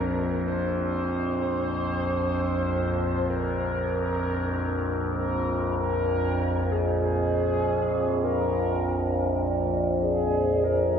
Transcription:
Already playing: A#1 F2 F4 A#4
0.48 C5
0.82 C5
3.30 A#4
5.18 A#4
5.78 A#4
6.72 G#4
7.00 G#4
8.24 A#4
10.01 G#4
10.64 A#4

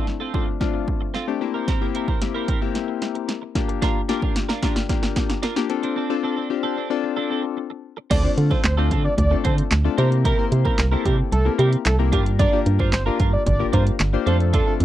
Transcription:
Already playing: A3 C4 D4 E4
0.07 muted clean electric guitar stroke, snare
0.20 C4 F4 A4
0.34 A3 C4 D4 F4 A4, kick
0.47 muted clean electric guitar stroke
0.60 A3 C4 D4 F4, muted clean electric guitar stroke, kick, snare
0.74 muted clean electric guitar stroke
0.88 kick
1.01 muted clean electric guitar stroke
1.14 C4 F4 A4, snare
1.27 A3 C4 D4 G4, muted clean electric guitar stroke
1.41 A#3 C4 E4 G4, muted clean electric guitar stroke
1.54 C4 E4 A#4
1.68 C4 E4 A#4, kick, snare, closed hi-hat
1.81 A#3 C4 E4 G4
1.94 C4 E4 A#4, closed hi-hat
2.08 C4 E4 A#4, kick
2.21 A#3 C4 E4 G4, muted clean electric guitar stroke, snare, closed hi-hat
2.35 C4 E4 A#4
2.48 C4 E4 A#4, kick, closed hi-hat
2.61 A#3 C4 E4 G4, muted clean electric guitar stroke
2.75 muted clean electric guitar stroke, snare, closed hi-hat
2.88 muted clean electric guitar stroke
3.02 snare, closed hi-hat
3.15 muted clean electric guitar stroke, closed hi-hat
3.28 muted clean electric guitar stroke, snare, closed hi-hat
3.42 muted clean electric guitar stroke
3.55 A#3 D4 F4 G4, kick, snare, closed hi-hat
3.69 muted clean electric guitar stroke, closed hi-hat
3.82 D4 F4 A#4, kick, snare, closed hi-hat
4.09 A#3 D4 F4 G4 A#4, snare, closed hi-hat
4.22 D4 F4 A#4, kick
4.36 muted clean electric guitar stroke, snare, closed hi-hat
4.49 D4 F4 A#4, snare
4.62 A#3 D4 F4 G4 A#4, kick, snare, closed hi-hat
4.76 muted clean electric guitar stroke, snare
4.89 A#3 D4 F4 G4, muted clean electric guitar stroke, kick, snare, closed hi-hat
5.03 muted clean electric guitar stroke, snare
5.16 kick, snare, closed hi-hat
5.29 muted clean electric guitar stroke, snare, closed hi-hat
5.43 D4 F4 A#4, snare, closed hi-hat
5.56 A#3 D4 F4 G4, muted clean electric guitar stroke, snare
5.69 C4 D4 F4 A4, muted clean electric guitar stroke, closed hi-hat
5.83 C4 D4 A4, closed hi-hat
5.96 C4 D4 A4
6.10 C4 D4 F4 A4
6.23 C4 D4 A4
6.36 C4 D4 A4
6.50 C4 D4 F4 G4, muted clean electric guitar stroke
6.63 C4 D4 A4
6.76 C4 D4 A4
6.90 C4 D4 F4 A4, muted clean electric guitar stroke
7.03 muted clean electric guitar stroke
7.17 C4 D4 A4
7.30 C4 D4 A4
7.44 muted clean electric guitar stroke
7.57 muted clean electric guitar stroke
7.70 muted clean electric guitar stroke
7.97 muted clean electric guitar stroke
8.10 D2 C4 F4 A4 D5, kick, closed hi-hat, crash
8.24 A3 C4 D4 F4 A4, muted clean electric guitar stroke
8.37 D3, muted clean electric guitar stroke, closed hi-hat
8.51 C4 F4 A4 C5, kick
8.64 D2 C5, snare, clap, closed hi-hat
8.77 A3 C4 D4 F4 A4
8.91 D3 C4 F4 A4, kick, closed hi-hat
9.04 D5, muted clean electric guitar stroke
9.18 D2 D5, muted clean electric guitar stroke, kick, closed hi-hat
9.31 A3 C4 D4 F4 A4, muted clean electric guitar stroke
9.44 D3 C4 F4 A4 C5, kick, closed hi-hat
9.58 muted clean electric guitar stroke, closed hi-hat
9.71 D2, snare, clap, closed hi-hat
9.85 A3 C4 D4 F4 A4, muted clean electric guitar stroke
9.98 C3 A#3 C4 E4 G4 A#4 C5, closed hi-hat
10.11 muted clean electric guitar stroke, closed hi-hat
10.25 C4 E4 A#4, kick, closed hi-hat
10.38 A#3 C4 E4 G4 C5, muted clean electric guitar stroke
10.52 C3, muted clean electric guitar stroke, closed hi-hat
10.65 C4 E4 A#4, kick
10.78 C2, muted clean electric guitar stroke, snare, clap, closed hi-hat
10.92 A#3 C4 E4 G4 A4 A#4
11.05 C3 C4 E4 G4 A#4, kick, closed hi-hat
11.18 muted clean electric guitar stroke
11.32 C2 A4, muted clean electric guitar stroke, closed hi-hat
11.45 A#3 C4 E4 G4 A#4, muted clean electric guitar stroke
11.59 C3 C4 E4 G4 A#4, closed hi-hat
11.72 muted clean electric guitar stroke, closed hi-hat
11.86 C2 A4, muted clean electric guitar stroke, snare, clap, closed hi-hat
11.99 A#3 C4 E4 G4 A#4, muted clean electric guitar stroke
12.12 G2 A#3 D4 F4 G4 A#4, kick, closed hi-hat
12.26 muted clean electric guitar stroke, closed hi-hat
12.39 D4 F4 A#4 D5, kick, closed hi-hat
12.53 A#3 D4 F4 G4 A#4, muted clean electric guitar stroke
12.66 G2, muted clean electric guitar stroke, closed hi-hat
12.79 D4 F4 A#4 C5, kick
12.93 G1 C5, muted clean electric guitar stroke, snare, clap, closed hi-hat
13.06 A#3 D4 F4 G4 A#4
13.19 G2 D4 F4 A#4, kick, closed hi-hat
13.33 D5, muted clean electric guitar stroke
13.46 G1 D5, muted clean electric guitar stroke, kick, closed hi-hat
13.60 A#3 D4 F4 G4 A#4, muted clean electric guitar stroke
13.73 G2 D4 F4 A#4 C5, kick, closed hi-hat
13.86 muted clean electric guitar stroke, closed hi-hat
14.00 G1, snare, clap, closed hi-hat
14.13 A#3 D4 F4 G4 C5, muted clean electric guitar stroke
14.26 F2 A3 C4 D4 F4 A4 C5, closed hi-hat
14.40 muted clean electric guitar stroke, closed hi-hat
14.53 D4 F4 A4, kick, closed hi-hat
14.67 A3 C4 D4 F4 A4, muted clean electric guitar stroke
14.80 F2, muted clean electric guitar stroke, closed hi-hat

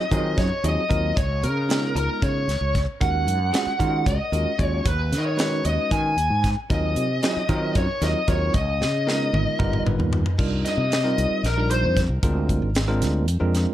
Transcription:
Already playing: D#5
0.11 D#3 F#3 C4 D#4 F4 G#4, kick, closed hi-hat
0.38 F#2 C#5, kick, snare, closed hi-hat
0.64 D#2 F#3 C4 D#4 F4 G#4 D#5, closed hi-hat
0.89 D#2 F#3 C4 D#4 F4 A#4, kick, closed hi-hat
1.17 C#2 C#5, kick, closed hi-hat
1.43 C#3 A#4, closed hi-hat
1.69 G#3 B3 D#4 F4 A#4, snare, closed hi-hat
1.95 C#2 A#4, closed hi-hat
2.22 C#3 C#5, kick, closed hi-hat
2.48 C#2, snare, closed hi-hat
2.61 C#2
2.75 kick, snare, closed hi-hat
3.00 D#2 G#3 C#4 D#4 F#4 A#4 F#5, kick, closed hi-hat
3.27 F#2, closed hi-hat
3.53 G#3 C#4 F4 F#4 G#4, snare, closed hi-hat
3.66 muted fretless electric bass stroke
3.79 D#3 G#3 C#4 F4 F#4 A#4, kick, closed hi-hat
4.06 C#2 D#5, kick, closed hi-hat
4.32 D#2 G#3 C#4 F4 F#4 A#4, closed hi-hat
4.58 D#2 G#3 C#4 F4 F#4 C#5, kick, closed hi-hat
4.66 C#5
4.85 D#2 B4, kick, closed hi-hat
5.12 D#3, snare, closed hi-hat
5.18 D#5
5.26 C#5
5.37 G#3 C#4 D#4 F#4 B4, snare, closed hi-hat
5.65 D#2 D#5, closed hi-hat
5.91 D#3 G#5, kick, closed hi-hat
6.17 D#2, closed hi-hat
6.30 G#2
6.44 kick, snare, closed hi-hat
6.70 D#2 F#3 C4 D#4 F4 A#4 D#5, kick, closed hi-hat
6.96 C3, closed hi-hat
7.23 F#3 C4 D#4 F4 G#4, snare, closed hi-hat
7.36 muted fretless electric bass stroke
7.49 D#3 F#3 C4 D#4 F4 A#4, kick, closed hi-hat
7.75 F#2 C#5, kick, closed hi-hat
8.01 D#2 F#3 C4 D#4 F4 A#4 D#5, snare, closed hi-hat
8.28 D#2 F#3 C4 D#4 F4 A#4 C#5, kick, closed hi-hat
8.54 C#2 D#5, kick, closed hi-hat
8.81 C#3, snare
9.07 G#3 B3 D#4 F4 A#4, snare
9.33 G#1, high tom
9.59 G1 G3 B3 D#4 F4 A#4, kick, mid tom
9.73 mid tom
9.86 G1 B4, mid tom
9.99 D#2, floor tom
10.13 floor tom
10.26 floor tom
10.38 C2 G3 D4 D#4 F4 A#4, kick, crash
10.65 D#5, snare, closed hi-hat
10.77 C3
10.92 snare, closed hi-hat
11.04 G3 C4 D#4 F4 A#4
11.18 C2, closed hi-hat
11.43 A#1 A#4, snare, closed hi-hat
11.57 G3 D4 D#4 F4 A#4
11.71 C5, closed hi-hat
11.83 F2
11.97 kick, snare, closed hi-hat
12.09 C2
12.23 D2 G#3 C4 D4 F4 A#4, kick, closed hi-hat
12.49 kick, closed hi-hat
12.62 G#1
12.75 snare, closed hi-hat
12.88 G#3 C4 D4 F4 A#4
13.01 D2, snare, closed hi-hat
13.28 F2, closed hi-hat
13.40 F2 G#3 C4 D4 F4 A#4
13.55 snare, closed hi-hat

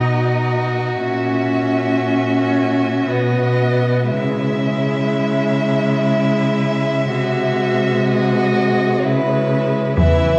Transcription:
Already playing: B2 D#4 F#4 D#5
1.02 A#2 C#4 E5
3.09 B2 B3 D#5
4.10 C#3 G#3 E4 E5
7.11 C3 F#4
8.08 D#5
9.03 C#3 E4 B4
9.97 E2 E3 E4 E5

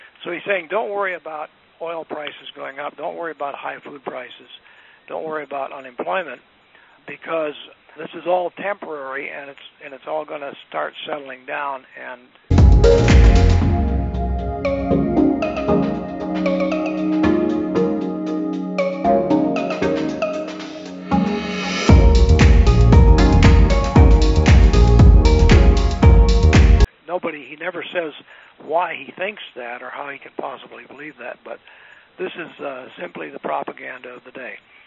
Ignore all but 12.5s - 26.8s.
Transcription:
Already playing: F1 G#3 A#3 C#4 D#4 G#4 A#4 C#5 F5 G#5
12.58 kick, closed hi-hat
12.72 A#1, closed hi-hat
12.83 G#3 A#3 C#4 A#4, snare, closed hi-hat, open hi-hat
12.91 snare, closed hi-hat
12.98 A#1, snare, closed hi-hat
13.04 snare, closed hi-hat
13.09 kick, snare, clap, closed hi-hat
13.24 F1 G#3 A#3 C#4 F4, snare, closed hi-hat
13.35 snare, closed hi-hat, open hi-hat
13.49 snare, closed hi-hat
13.61 D#2 F#3 G#3 A#3 C#4 D#4 F4 G#4 D#5 F5, closed hi-hat, impact
13.67 F#3
13.88 closed hi-hat
13.95 C#5
14.14 closed hi-hat
14.38 closed hi-hat
14.65 C#5, closed hi-hat
14.79 closed hi-hat
14.90 D#2 F#3 G#3 A#3 C#4 F4, closed hi-hat
15.16 D#2 F#3 G#3 A#3 C#4 D#4, closed hi-hat
15.42 D#5, snare, closed hi-hat
15.56 D#5, snare
15.67 D#2 F#3 G#3 A#3 C#4 D#4, closed hi-hat
15.82 snare
15.94 closed hi-hat
16.08 closed hi-hat
16.20 closed hi-hat
16.35 snare
16.46 C#5, snare, open hi-hat
16.60 C#5
16.71 D#5, closed hi-hat
16.86 D#5
16.97 closed hi-hat
17.12 snare
17.23 D#2 F#3 G#3 A#3 C#4 F4, closed hi-hat
17.48 D#5, closed hi-hat
17.75 D#2 F#3 G#3 A#3 C#4 F4, closed hi-hat
18.01 closed hi-hat
18.26 closed hi-hat
18.53 closed hi-hat
18.78 C#5, closed hi-hat
18.93 closed hi-hat
19.04 D#2 F#3 G#3 A#3 C#4 F4, closed hi-hat
19.30 D#2 F#3 G#3 A#3 C#4 D#4, closed hi-hat
19.56 D#5, snare, closed hi-hat
19.70 D#5, snare
19.81 D#2 F#3 G#3 A#3 C#4 D#4, closed hi-hat
19.96 snare
20.08 closed hi-hat
20.22 D#5, closed hi-hat
20.33 closed hi-hat
20.48 snare
20.59 snare, open hi-hat
20.85 closed hi-hat, reverse cymbal
21.11 D#2 F#3 G#3 A#3 C#4 G#4, closed hi-hat
21.26 snare
21.88 D#2 F#3 G#3 C#4 F4 A#4 F5 G#5 C#6, kick, closed hi-hat, impact
22.15 closed hi-hat, open hi-hat
22.29 D#2, closed hi-hat
22.40 kick, snare, clap, closed hi-hat
22.67 A#1 G#4, closed hi-hat, open hi-hat
22.81 closed hi-hat
22.92 A#4, kick, closed hi-hat
23.07 D#2, closed hi-hat
23.18 F#3 G#3 C#4 F4, closed hi-hat, open hi-hat
23.33 D#1, closed hi-hat
23.44 F#3 G#3 C#4 D#4 A#4, kick, snare, clap, closed hi-hat
23.58 D#2
23.70 C#5, snare, closed hi-hat, open hi-hat
23.84 snare, closed hi-hat
23.95 D#2 F#3 G#3 C#4 D#4 A#4, kick, closed hi-hat
24.11 snare
24.21 closed hi-hat, open hi-hat
24.36 D#2, closed hi-hat
24.47 kick, snare, clap, closed hi-hat
24.62 snare
24.73 A#1 G#4, snare, open hi-hat
24.88 closed hi-hat
24.99 kick, closed hi-hat
25.13 D#2
25.25 A#4, closed hi-hat, open hi-hat
25.39 D#1, snare, closed hi-hat
25.51 F#3 G#3 C#4 F4 G#4, kick, snare, clap, closed hi-hat
25.65 D#2
25.76 closed hi-hat, open hi-hat
25.91 closed hi-hat
26.02 D#2 F#3 G#3 C#4 F4 A#4 A#5, kick, closed hi-hat
26.29 closed hi-hat, open hi-hat
26.43 D#2, closed hi-hat
26.54 kick, snare, clap, closed hi-hat
26.80 A#1 G#4, closed hi-hat, open hi-hat

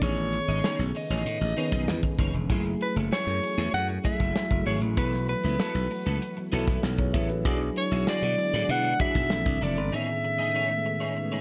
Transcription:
Already playing: A3
0.00 A1 C#3 D#3 B3 C#4 D#4 G#4 C#5, kick, closed hi-hat
0.17 muted clean electric guitar stroke, closed hi-hat
0.33 muted clean electric guitar stroke, closed hi-hat
0.48 G#1 D#4 G#4 D#5, closed hi-hat
0.64 D#4 G#4 C#5, snare
0.79 B1, muted clean electric guitar stroke, snare, closed hi-hat
0.95 D#5, muted clean electric guitar stroke, open hi-hat
1.10 A1 D#4 G#4 C#5, snare, closed hi-hat
1.25 A2, muted clean electric guitar stroke, closed hi-hat
1.41 A1, muted clean electric guitar stroke, closed hi-hat
1.56 D#3 B3 C#4 D#4 G#4 B4 C#5, closed hi-hat
1.72 B1 D#4 G#4 D#5, kick, snare, closed hi-hat
1.87 E2, muted clean electric guitar stroke, snare
2.03 muted clean electric guitar stroke, kick, closed hi-hat
2.19 F#1 D#4 G#4 C#5, kick, open hi-hat
2.34 E1, muted clean electric guitar stroke, closed hi-hat
2.49 F#1 E3 F#3 A3 C#4 E4 F#4 G#4, kick, closed hi-hat
2.65 muted clean electric guitar stroke, closed hi-hat
2.81 B4, muted clean electric guitar stroke, closed hi-hat
2.96 F#1 A3 E4 A4, closed hi-hat
3.11 A3 E4 G#4 C#5, snare
3.27 F#2, muted clean electric guitar stroke, snare, closed hi-hat
3.42 muted clean electric guitar stroke, open hi-hat
3.58 E2 A3 E4 G#4, snare, closed hi-hat
3.74 F#2 F#5, muted clean electric guitar stroke, closed hi-hat
3.89 muted clean electric guitar stroke, closed hi-hat
4.04 F#3 A3 E4 G#4 E5, kick, closed hi-hat
4.20 F#1 A3 E4 A4, kick, closed hi-hat
4.35 muted clean electric guitar stroke, snare
4.50 F#1, muted clean electric guitar stroke, kick, closed hi-hat
4.66 G#1 A3 E4 G#4 C#5, open hi-hat
4.81 A1, muted clean electric guitar stroke, closed hi-hat
4.97 B1 F#3 B3 E4 G#4 A4 B4, kick, closed hi-hat
5.05 A4
5.13 muted clean electric guitar stroke, snare, closed hi-hat
5.28 B4, muted clean electric guitar stroke, closed hi-hat
5.44 C#2 B3 E4 B4, closed hi-hat
5.59 B3 E4 A4, snare
5.75 B1, muted clean electric guitar stroke, snare, closed hi-hat
5.90 muted clean electric guitar stroke, open hi-hat
6.06 C#2 B3 E4 A4, closed hi-hat
6.21 muted clean electric guitar stroke, closed hi-hat
6.37 muted clean electric guitar stroke, closed hi-hat
6.52 B1 F#3 B3 E4 A4, closed hi-hat
6.67 B3 E4 B4, kick, snare, closed hi-hat
6.83 B1, muted clean electric guitar stroke, snare
6.98 G#4 C#5, muted clean electric guitar stroke, kick, closed hi-hat
7.13 A1 B3 E4 A4 B4 E5, kick, open hi-hat
7.29 F#4 B4, muted clean electric guitar stroke, closed hi-hat
7.44 B1 D3 F#3 G#3 B3 D4 E4 F#4 G#4 D5, kick, closed hi-hat
7.61 muted clean electric guitar stroke, closed hi-hat
7.76 C#5, muted clean electric guitar stroke, closed hi-hat
7.91 B1 F#4 G#4 E5, closed hi-hat
8.07 F#4 G#4 D5, snare
8.22 B2, muted clean electric guitar stroke, snare, closed hi-hat
8.38 muted clean electric guitar stroke, open hi-hat
8.53 A2 F#4 G#4 D5, snare, closed hi-hat
8.69 B2 F#5, muted clean electric guitar stroke, closed hi-hat
8.84 muted clean electric guitar stroke, closed hi-hat
8.99 F#3 D4 E4 F#4 G#4 D5 E5, kick, closed hi-hat
9.14 B1 F#4 G#4 E5, kick, closed hi-hat
9.30 A#1 E3 A3 C4 D4, snare
9.46 C2, muted clean electric guitar stroke, kick, closed hi-hat
9.61 F1 E4 A4 D5, open hi-hat
9.77 G1, muted clean electric guitar stroke, closed hi-hat
9.92 A2 C#3 D#3 G#3 B3 C#4 D#4 G#4 C#5 E5
10.09 muted clean electric guitar stroke
10.24 muted clean electric guitar stroke
10.39 D#4 G#4 D#5
10.55 D#4 G#4 C#5
10.70 muted clean electric guitar stroke
10.85 muted clean electric guitar stroke
11.00 D#4 G#4 C#5
11.16 muted clean electric guitar stroke
11.32 D#4 G#4 C#5

